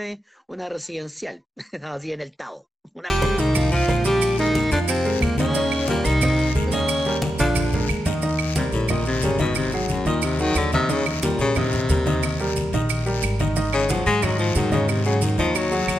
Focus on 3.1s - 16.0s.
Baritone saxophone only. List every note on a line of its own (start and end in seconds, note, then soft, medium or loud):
3.10 3.40 G3 medium
3.38 3.71 D#3 medium
3.71 4.03 F3 medium
4.05 4.36 G3 medium
4.38 4.69 D#3 medium
4.71 4.79 D3 medium
4.87 5.23 C3 medium
5.21 5.37 A#2 medium
5.38 5.85 C#3 medium
5.88 6.06 A#2 medium
6.05 6.55 D#3 medium
6.66 6.74 C3 medium
6.72 7.22 C#3 medium
7.39 7.86 D3 medium
8.57 8.72 C3 medium
8.73 8.91 A2 medium
8.90 9.06 A#2 medium
9.07 9.25 C3 medium
9.24 9.39 C#3 medium
9.40 9.58 B2 medium
9.57 9.73 C3 medium
9.74 9.90 D#2 soft
9.90 10.06 F#2 medium
10.07 10.25 A#2 medium
10.24 10.42 C3 medium
10.40 10.59 D#3 loud
10.57 10.73 D3 medium
10.73 10.92 C3 medium
10.91 11.06 C#3 loud
11.07 11.23 F2 medium
11.23 11.40 A#2 medium
11.40 11.59 C#3 loud
11.57 12.57 C3 medium
13.73 13.92 C#3 loud
13.90 14.06 F3 medium
14.06 14.24 G#3 loud
14.23 14.39 F#3 medium
14.39 14.58 F3 medium
14.57 14.72 D#3 medium
14.73 14.91 C#3 medium
14.89 15.05 C3 medium
15.06 15.24 C#3 medium
15.23 15.38 D#3 medium
15.39 15.57 F3 medium
15.56 15.99 F#3 medium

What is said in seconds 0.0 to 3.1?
es una residencial, así en el Tao, una